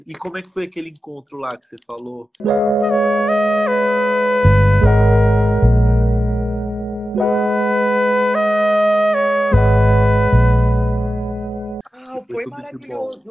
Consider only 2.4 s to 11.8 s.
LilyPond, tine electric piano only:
\new Staff \with { instrumentName = "Tine electric piano" } { \time 6/8 \key b \major \tempo 4. = 51 <gis gis' b' cis'' dis'' eis''>2. | <gis gis' ais' cis'' dis'' fis''>2. | <gis fis' gis' b' dis'' fis''>2. | <gis gis' b' cis'' dis'' fis''>2. | }